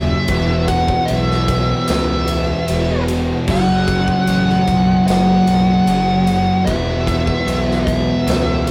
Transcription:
Already playing: D#1 F#2 C#3 F#3 C#4 G#4 E5
0.28 E1 E2 B2 E3 B3 F#4, kick, ride
0.68 F#5, kick, ride
0.88 kick
1.05 E5, ride
1.10 B1
1.31 snare
1.48 kick, ride
1.88 C#2 E5, snare, ride
2.28 ride
2.68 E1, ride
3.08 E2 B2 E3, ride
3.45 F#1 F#2 C#3 F#3 C#4 G#4, kick, crash
3.49 F#3 F#5
3.88 kick, ride
4.08 kick
4.27 A1, ride
4.49 snare
4.68 B1, kick, ride
5.07 F#1 F#5, snare, ride
5.46 B1, ride
5.87 F#1, ride
6.27 F#2 C#3 F#3, ride
6.66 E1 E2 B2 E3 B3 F#4 E5, kick, ride
7.07 kick, ride
7.27 kick
7.46 B1, ride
7.71 snare
7.86 E5, kick, ride
8.26 C#2, ride
8.30 snare
8.67 ride

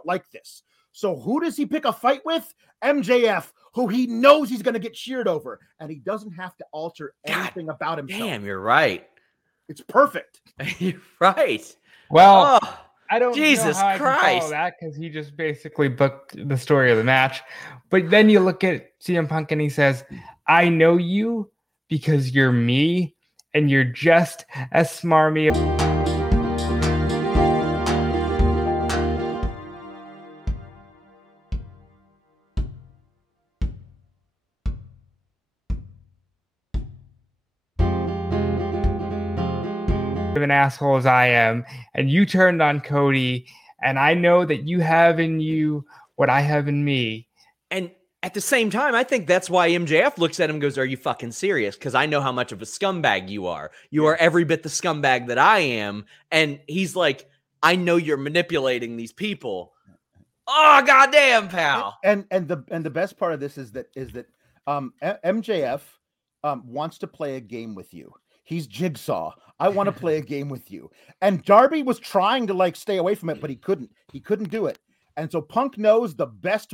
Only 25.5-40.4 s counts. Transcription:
Already playing: D#2 D#3 G3 F4 D#5 G5
25.53 D#3 A#3 F4 G4, tambourine
25.66 A#3 F4 G4
25.79 D#3 A#3 F4 G4, clap
26.04 D#3 A#3 F4 G4, tambourine
26.18 A#3 F4 G4
26.32 D#2, kick
26.43 A#3 F4 G4
26.58 tambourine
26.69 A#3 F4 G4
26.81 D#3 A#3 F4 G4, clap
27.08 D#3 A#3 F4 G4, tambourine
27.22 A#3 F4 G4
27.34 D#2 D#3 A#3 F4 G4 D#5 G5, kick
27.61 D#3 A#3 F4 G4
27.75 A#3 F4 G4
27.87 D#3 A#3 F4 G4, clap
28.12 D#3 A#3 F4 G4
28.28 A#3 F4 G4
28.39 D#2, kick
28.54 A#3 F4 G4
28.65 F4 D#5 G5
28.80 A#3 F4 G4
28.90 D#3 A#3 F4 G4, clap
29.17 D#3 A#3 F4 G4
29.32 A#3 F4 G4
29.43 kick
30.47 kick
31.52 kick
32.57 kick
33.62 kick
34.66 kick
35.70 kick
36.74 kick
37.79 F2 C3 F3 G#3 F4 G4, kick
38.05 F3 G#3 F4 G4
38.31 F2 C3 F3 G#3 F4 G4
38.57 F3 G#3 F4 G4
38.72 F3 G#3 F4 G4
38.84 F2, kick
38.99 F3 G#3 F4 G4
39.10 F3 G#3 F4 G4
39.37 F2 C3 F3 G#3 F4 G4
39.63 F3 G#3 F4 G4
39.88 F2 C3 F3 G#3 F4 G4, kick
40.14 F3 G#3 F4 G4

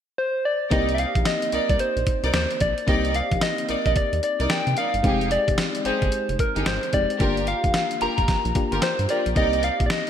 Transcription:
0.18 C5
0.45 D5
0.71 C2 A#3 C4 D#4 G4 A#4 D5 D#5, kick, closed hi-hat
0.89 closed hi-hat
0.94 E5, closed hi-hat
0.99 F5
1.15 A#1, kick, closed hi-hat
1.25 D#5, snare, closed hi-hat
1.42 closed hi-hat
1.52 C2 D#4 A#4 D5, closed hi-hat
1.69 C2 D5, kick, closed hi-hat
1.79 C5, closed hi-hat
1.96 A#1, closed hi-hat
2.07 kick, closed hi-hat
2.23 C2 D#4 A#4 D5, closed hi-hat
2.34 D#2 C5, snare, closed hi-hat
2.51 closed hi-hat
2.60 A#1 D5, kick, closed hi-hat
2.78 closed hi-hat
2.87 C2 A#3 C4 D#4 G4 A#4 D5 D#5, kick, closed hi-hat
3.05 closed hi-hat
3.14 F5, closed hi-hat
3.32 A#1, kick, closed hi-hat
3.41 D#5, snare, closed hi-hat
3.58 closed hi-hat
3.68 A#1 D#4 A#4 D5, closed hi-hat
3.86 A#1 D#5, kick, closed hi-hat
3.96 D5, kick, closed hi-hat
4.13 D#2, closed hi-hat
4.23 D5, closed hi-hat
4.39 C2 D#4 A#4 D5, closed hi-hat
4.50 G5, snare, closed hi-hat
4.67 C3, closed hi-hat
4.76 D#4 A#4 D5 F5, closed hi-hat
4.94 G1, closed hi-hat
5.03 F1 G#3 C4 D#4 G4 G#4, kick, closed hi-hat
5.21 closed hi-hat
5.31 D5, closed hi-hat
5.48 F1, kick, closed hi-hat
5.58 snare, closed hi-hat
5.75 closed hi-hat
5.85 G1 D#4 G4 G#4 C5, closed hi-hat
6.02 G1, kick, closed hi-hat
6.12 closed hi-hat
6.29 F1, closed hi-hat
6.39 A#4, kick, closed hi-hat
6.56 G1 D#4 G4 G#4, closed hi-hat
6.66 G#1 C5, snare, closed hi-hat
6.83 closed hi-hat
6.93 F1 G#3 C4 D#4 G4 D5, kick, closed hi-hat
7.10 closed hi-hat
7.19 G1 A#3 D4 F4 G4 A#4, kick, closed hi-hat
7.37 closed hi-hat
7.47 F5, closed hi-hat
7.64 F1, kick, closed hi-hat
7.74 snare, closed hi-hat
7.91 closed hi-hat
8.01 F1 F4 G4 A#4 A#5, closed hi-hat
8.18 F1, kick, closed hi-hat
8.28 kick, snare, closed hi-hat
8.45 A#1, closed hi-hat
8.55 A#3 D4 F4 G4, kick, closed hi-hat
8.72 G1 F4 G4 A#4, closed hi-hat
8.82 C5, snare, closed hi-hat
8.99 G2, closed hi-hat
9.09 F4 G4 A#4 D5, closed hi-hat
9.26 A#1, closed hi-hat
9.35 C2 A#3 C4 D#4 G4 A#4 D5 D#5, kick, closed hi-hat
9.53 closed hi-hat
9.63 F5, closed hi-hat
9.80 A#1, kick, closed hi-hat
9.86 D5, snare, closed hi-hat
9.92 D#5

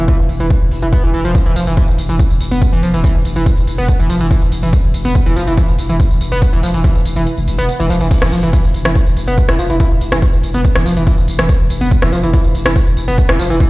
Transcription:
0.08 E3, kick, closed hi-hat
0.19 E1
0.29 E1, open hi-hat
0.40 E1 E3, closed hi-hat
0.50 kick, closed hi-hat
0.61 E1
0.71 E1, open hi-hat
0.82 E1 E3, closed hi-hat
0.93 B3, kick, closed hi-hat
1.03 E1 E3
1.14 E1 E3, open hi-hat
1.25 E1 F3, closed hi-hat
1.35 kick, closed hi-hat, tambourine
1.46 E1 E3
1.56 E1 F3, open hi-hat, tambourine
1.67 E1 E3, closed hi-hat, tambourine
1.77 E3, kick, closed hi-hat, tambourine
1.88 E1, tambourine
1.98 E1, open hi-hat, tambourine
2.09 E1 E3, closed hi-hat, tambourine
2.19 kick, closed hi-hat, tambourine
2.30 E1, tambourine
2.41 E1, open hi-hat, tambourine
2.51 E1 B3, closed hi-hat, tambourine
2.62 kick, closed hi-hat, tambourine
2.73 E1 E3, tambourine
2.83 E1 F3, open hi-hat, tambourine
2.94 E1 E3, closed hi-hat, tambourine
3.04 E3, kick, closed hi-hat, tambourine
3.15 E1
3.25 E1, open hi-hat, tambourine
3.36 E1 E3, closed hi-hat, tambourine
3.46 kick, closed hi-hat, tambourine
3.57 E1, tambourine
3.67 E1, open hi-hat, tambourine
3.78 E1 B3, closed hi-hat, tambourine
3.88 kick, closed hi-hat, tambourine
3.99 E1 E3, tambourine
4.10 E1 F3, open hi-hat, tambourine
4.20 E1 E3, closed hi-hat, tambourine
4.31 E3, kick, closed hi-hat, tambourine
4.42 E1, tambourine
4.52 E1, open hi-hat, tambourine
4.63 E1 E3, closed hi-hat, tambourine
4.73 kick, closed hi-hat, tambourine
4.84 E1
4.94 E1, open hi-hat, tambourine
5.05 E1 B3, closed hi-hat, tambourine
5.15 kick, closed hi-hat, tambourine
5.26 E1 E3, tambourine
5.36 E1 F3, open hi-hat, tambourine
5.47 E1 E3, closed hi-hat, tambourine
5.57 E3, kick, closed hi-hat, tambourine
5.68 E1, tambourine
5.79 E1, open hi-hat, tambourine
5.89 E1 E3, closed hi-hat, tambourine
6.00 kick, closed hi-hat, tambourine
6.11 E1, tambourine
6.21 E1, open hi-hat, tambourine
6.32 E1 B3, closed hi-hat, tambourine
6.42 kick, closed hi-hat, tambourine
6.53 E1 E3, tambourine
6.63 E1 F3, open hi-hat, tambourine
6.74 E1 E3, closed hi-hat, tambourine
6.84 E3, kick, closed hi-hat, tambourine
6.95 E1, tambourine
7.05 E1, open hi-hat, tambourine
7.16 E1 E3, closed hi-hat, tambourine
7.27 closed hi-hat, tambourine
7.37 E1, tambourine
7.48 E1, open hi-hat, tambourine
7.58 E1 B3, closed hi-hat, tambourine
7.69 closed hi-hat, tambourine
7.80 E1 E3, tambourine
7.90 E1 F3, open hi-hat, tambourine
8.01 E1 E3, closed hi-hat, tambourine
8.11 kick, closed hi-hat, crash, tambourine
8.22 E1 E3, cross-stick
8.32 E1 F3, open hi-hat, tambourine
8.43 E1 E3, closed hi-hat, tambourine
8.53 E3, kick, closed hi-hat, tambourine
8.64 E1, tambourine
8.74 E1, open hi-hat, tambourine
8.85 E1 E3, cross-stick, closed hi-hat, tambourine
8.95 kick, closed hi-hat, tambourine
9.06 E1, tambourine
9.16 E1, open hi-hat, tambourine
9.27 E1 B3, closed hi-hat, tambourine
9.38 kick, closed hi-hat, tambourine
9.49 E1 E3, cross-stick, tambourine
9.59 E1 F3, open hi-hat, tambourine
9.70 E1 E3, closed hi-hat, tambourine
9.80 E3, kick, closed hi-hat, tambourine
9.91 E1
10.01 E1, open hi-hat, tambourine
10.12 E1 E3, cross-stick, closed hi-hat, tambourine
10.22 kick, closed hi-hat, tambourine
10.33 E1, tambourine
10.43 E1, open hi-hat, tambourine
10.54 E1 B3, closed hi-hat, tambourine
10.64 kick, closed hi-hat, tambourine
10.75 E1 E3, cross-stick, tambourine
10.86 E1 F3, open hi-hat, tambourine
10.97 E1 E3, closed hi-hat, tambourine
11.07 E3, kick, closed hi-hat, tambourine
11.18 E1, tambourine
11.28 E1, open hi-hat, tambourine
11.39 E1 E3, cross-stick, closed hi-hat
11.49 kick, closed hi-hat, tambourine
11.60 E1
11.70 E1, open hi-hat, tambourine
11.81 E1 B3, closed hi-hat, tambourine
11.91 kick, closed hi-hat, tambourine
12.02 E1 E3, cross-stick, tambourine
12.12 E1 F3, open hi-hat, tambourine
12.23 E1 E3, closed hi-hat, tambourine
12.34 E3, kick, closed hi-hat, tambourine
12.44 E1, tambourine
12.55 E1, open hi-hat, tambourine
12.66 E1 E3, cross-stick, closed hi-hat, tambourine
12.76 kick, closed hi-hat, tambourine
12.87 E1, tambourine
12.97 E1, open hi-hat, tambourine
13.08 E1 B3, closed hi-hat, tambourine
13.18 kick, closed hi-hat, tambourine
13.29 E1 E3, cross-stick
13.39 E1 F3, open hi-hat, tambourine
13.50 E1 E3, closed hi-hat, tambourine
13.60 E3, kick, closed hi-hat, tambourine

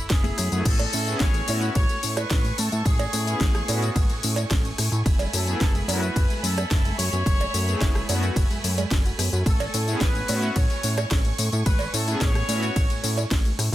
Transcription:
Already playing: A3 E5 B5
0.10 F#1 G#4, muted clean electric guitar stroke, kick, snare, closed hi-hat, ride, tambourine
0.23 A3 B3 E4 G#4, closed hi-hat, tambourine
0.38 F#2, cross-stick, open hi-hat, tambourine
0.51 F#2 A3 B3 E4 G#4, closed hi-hat, tambourine
0.65 A1 G#3 A3 A4 G#5 C#6, kick, closed hi-hat, crash, ride, tambourine
0.79 A3, closed hi-hat, tambourine, cowbell
0.93 A2 C#4, open hi-hat, tambourine
1.07 B3 C#4 E4 G#4, closed hi-hat, tambourine
1.20 A1 G#3 C#5, kick, snare, closed hi-hat, ride, tambourine
1.34 A3, closed hi-hat, tambourine
1.48 A2 B3 C#4 E4 F#4, open hi-hat, tambourine, cowbell
1.62 E4, closed hi-hat, tambourine
1.75 A1 G#3 C#5, kick, closed hi-hat, ride, tambourine
1.89 A3, closed hi-hat, tambourine
2.03 A2 C#4, open hi-hat, tambourine
2.17 E4 B4, cross-stick, closed hi-hat, tambourine, cowbell
2.30 A1 G#3, kick, snare, closed hi-hat, ride, tambourine
2.44 A3, closed hi-hat, tambourine
2.58 A2 C#4 A4, open hi-hat, tambourine
2.72 A2 E4, closed hi-hat, tambourine
2.85 A1 G#3 G#4, kick, closed hi-hat, ride, tambourine
2.99 A3, closed hi-hat, tambourine, cowbell
3.13 A2 C#4, open hi-hat, tambourine
3.27 B3 C#4 E4 G#4, closed hi-hat, tambourine
3.40 A1 G#3, kick, snare, closed hi-hat, ride, tambourine
3.55 A3, cross-stick, closed hi-hat, tambourine
3.68 A2 B3 C#4 E4 F#4, open hi-hat, tambourine, cowbell
3.82 E4, closed hi-hat, tambourine
3.96 A1 G#3, kick, closed hi-hat, ride, tambourine
4.10 A2 A3, closed hi-hat, tambourine
4.23 A2 C#4, open hi-hat, tambourine
4.36 E4, closed hi-hat, tambourine, cowbell
4.51 A1 G#3, kick, snare, closed hi-hat, ride, tambourine
4.65 A3, closed hi-hat, tambourine
4.78 A2 C#4, cross-stick, open hi-hat, tambourine
4.92 A2 E4, closed hi-hat, tambourine
5.06 F#1 F#3 E5 B5, kick, closed hi-hat, ride, tambourine
5.19 G#3, closed hi-hat, tambourine, cowbell
5.33 F#2 A3 A4, open hi-hat, tambourine
5.47 A3 B3 E4 G#4, closed hi-hat, tambourine
5.61 F#1 F#3 A4, kick, snare, closed hi-hat, ride, tambourine
5.75 G#3, closed hi-hat, tambourine
5.88 F#2 A3 B3 E4 F#4 B4, open hi-hat, tambourine, cowbell
6.03 B3, closed hi-hat, tambourine
6.16 F#1 F#3, kick, closed hi-hat, ride, tambourine
6.30 G#3, closed hi-hat, tambourine
6.43 F#2 A3 A4, open hi-hat, tambourine
6.58 B3, cross-stick, closed hi-hat, tambourine, cowbell
6.71 F#1 F#3, kick, snare, closed hi-hat, ride, tambourine
6.85 G#3, closed hi-hat, tambourine
6.98 F#2 A3 C#5, open hi-hat, tambourine
7.13 F#2 B3, closed hi-hat, tambourine
7.26 F#1 F#3, kick, closed hi-hat, ride, tambourine
7.41 G#3, closed hi-hat, tambourine, cowbell
7.54 F#2 A3, open hi-hat, tambourine
7.67 A3 B3 E4 G#4, closed hi-hat, tambourine
7.81 F#1 F#3, kick, snare, closed hi-hat, ride, tambourine
7.95 G#3, cross-stick, closed hi-hat, tambourine
8.08 F#2 A3 B3 E4 F#4, open hi-hat, tambourine, cowbell
8.23 B3, closed hi-hat, tambourine
8.36 F#1 F#3, kick, closed hi-hat, ride, tambourine
8.50 F#2 G#3, closed hi-hat, tambourine
8.64 F#2 A3, open hi-hat, tambourine
8.78 G#3, closed hi-hat, tambourine, cowbell
8.91 F#1 F#3, kick, snare, closed hi-hat, ride, tambourine
9.05 F#4, closed hi-hat, tambourine
9.19 F#2 B3, cross-stick, open hi-hat, tambourine
9.33 F#2 F#4, closed hi-hat, tambourine
9.46 A1 G#3 A4 C#6, kick, closed hi-hat, ride, tambourine
9.60 A3, closed hi-hat, tambourine, cowbell
9.74 A2 C#4, open hi-hat, tambourine
9.87 B3 C#4 E4 G#4, closed hi-hat, tambourine
10.01 A1 G#3 B4, kick, snare, closed hi-hat, ride, tambourine
10.15 A3, closed hi-hat, tambourine
10.28 A2 B3 C#4 E4 F#4, open hi-hat, tambourine, cowbell
10.42 E4, closed hi-hat, tambourine
10.56 A1 G#3 C#5, kick, closed hi-hat, ride, tambourine
10.70 A3, closed hi-hat, tambourine
10.83 A2 C#4, open hi-hat, tambourine
10.98 E4, cross-stick, closed hi-hat, tambourine, cowbell
11.11 A1 G#3, kick, snare, closed hi-hat, ride, tambourine
11.25 A3, closed hi-hat, tambourine
11.38 A2 C#4, open hi-hat, tambourine
11.52 A2 E4, closed hi-hat, tambourine
11.66 A1 G#3 B4, kick, closed hi-hat, ride, tambourine
11.79 A3, closed hi-hat, tambourine, cowbell
11.94 A2 C#4 A4, open hi-hat, tambourine
12.07 B3 C#4 E4 G#4, closed hi-hat, tambourine
12.21 A1 G#3 C#5, kick, snare, closed hi-hat, ride, tambourine
12.35 A3, cross-stick, closed hi-hat, tambourine
12.48 A2 B3 C#4 E4 F#4, open hi-hat, tambourine, cowbell
12.63 E4, closed hi-hat, tambourine
12.76 A1 G#3, kick, closed hi-hat, ride, tambourine
12.90 A2 A3, closed hi-hat, tambourine
13.03 A2 C#4, open hi-hat, tambourine
13.17 E4, closed hi-hat, tambourine, cowbell
13.31 A1 G#3, kick, snare, closed hi-hat, ride, tambourine
13.45 A3, closed hi-hat, tambourine
13.58 A2 C#4, cross-stick, open hi-hat, tambourine

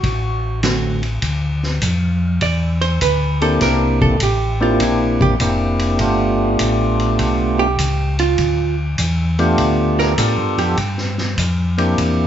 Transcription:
Already playing: F#4
0.03 A1, kick, ride
0.63 D3 A3 C4 F#4, snare, hi-hat pedal, ride
1.03 ride
1.22 D2, kick, ride
1.63 snare
1.82 F2, kick, hi-hat pedal, ride
2.41 E2 D5, kick, ride
2.81 C5, ride
3.01 D2 B4, kick, hi-hat pedal, ride
3.41 A#3 C4 D4 E4 G4 A4, ride
3.61 C2 A#4, kick, snare, ride
4.02 A4, kick
4.20 A1 G4, kick, hi-hat pedal, ride
4.60 A#3 C4 D4 E4 F4 G4
4.80 A#1 E4, kick, ride
5.21 G4, kick
5.40 F1 A#3 C4 D4 E4 G4, kick, hi-hat pedal, ride
5.79 ride
5.99 G1 A3 B3 D4 F4 G4, kick, ride
6.59 A1, kick, hi-hat pedal, ride
7.00 ride
7.19 B1, kick, ride
7.59 G4
7.79 C#2, kick, hi-hat pedal, ride
8.19 F4, ride
8.38 D2, kick, ride
8.98 E2, kick, hi-hat pedal, ride
9.39 A3 B3 D4 F4 G4, ride
9.58 D2, kick, ride
9.99 A#4, snare
10.18 A2 B3 D4 F4 G4 A4, kick, hi-hat pedal, ride
10.37 G2
10.57 F2 G4, ride
10.77 G2, kick, ride
10.98 snare
11.18 snare
11.38 F2, kick, hi-hat pedal, ride
11.78 A#3 C4 D4 E4 G4, ride
11.98 E2, kick, ride

